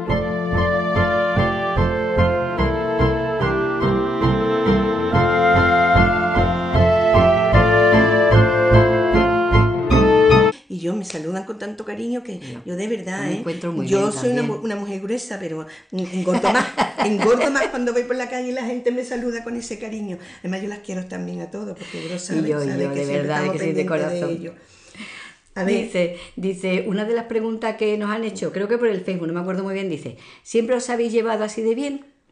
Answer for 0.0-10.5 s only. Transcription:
Already playing: D3 F3 A3 D4 F4
0.01 F4
0.05 F3 A3 A4
0.09 F1 F2 F4 D5 C6
0.53 F1 F2 F3 A4 C6
0.95 F1 F2 F3 F4 A4 C6
1.36 F1 F2 F3 G4 A4 C6
1.75 F1 F2 A3 F4 A4 C5 C6
1.79 F3
2.17 F1 F2 F3 F4 A4 C6
2.40 C3
2.45 C4
2.49 E4
2.53 A#4
2.58 C2 E3 A#3 E4 A4 A#4 C6
2.99 C2 E3 A#4 C6
3.39 C2 E3 A#3 D4 E4 G4 A#4 C6
3.81 C2 E3 C4 A#4 C6
4.20 C2 E3 A4 A#4 C6
4.66 C2 E3 A#4 C6
4.95 F2
5.00 C4 F4
5.09 A3 A4 F5
5.13 F1 F2 F3 C4 F4 A4 F5 C6
5.55 F1 F2 F3 A4 C6
5.95 F1 F2 F3 D4 A4 C6
6.35 F1 F2 F3 C4 A4 C6
6.74 F1 F2 F3 A4 E5 C6
7.14 F1 F2 F3 G4 A4 C6
7.34 A2
7.39 A3
7.43 F4
7.48 F4 A4
7.52 A1 A2 F3 A3 F4 A4 D5 C6
7.92 A1 A2 F3 E4 A4 C6
8.30 A1 A2 F3 A3 D4 F4 A4 C5 C6
8.72 A1 A2 F3 E4 A4 C6
9.12 A1 A2 F3 F4 A4 C6
9.52 A1 A2 F3 A4 C6
9.74 C3
9.78 A3
9.83 D#4
9.87 C2 A3 A4
9.91 C3 A3 D#4 A4 D#6
10.30 C2 C3 A3 A4 D#6

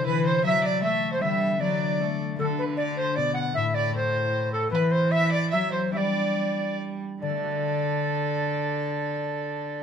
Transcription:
Already playing: G5
0.04 E3 E4 B4
0.26 C5
0.44 F#3 E5
0.64 D5
0.82 A3 E5
1.12 C5
1.18 B3 D4 E5
1.22 D3 G3 E5
1.56 B3 D4 D5
1.61 F#3 D5
2.00 A3
2.36 D3 A3 D4 F#4 A4
2.41 A4
2.58 B4
2.77 D5
2.96 C5
3.16 B2 D5
3.34 F#5
3.53 A2 A3 E4 A4 E5
3.74 D5
3.91 A3 E4 A4
3.95 C5
4.52 A4
4.68 B3 E4 B4 G5
4.72 E3 B4
4.91 C5
5.11 E5
5.32 D5
5.51 F#3 E5
5.72 C5
5.90 G3 B3 D4 G4 D5 E5
5.94 G3 D5
7.21 D3 A4 D5
7.29 A3
7.37 D4
7.43 F#4
7.51 D5

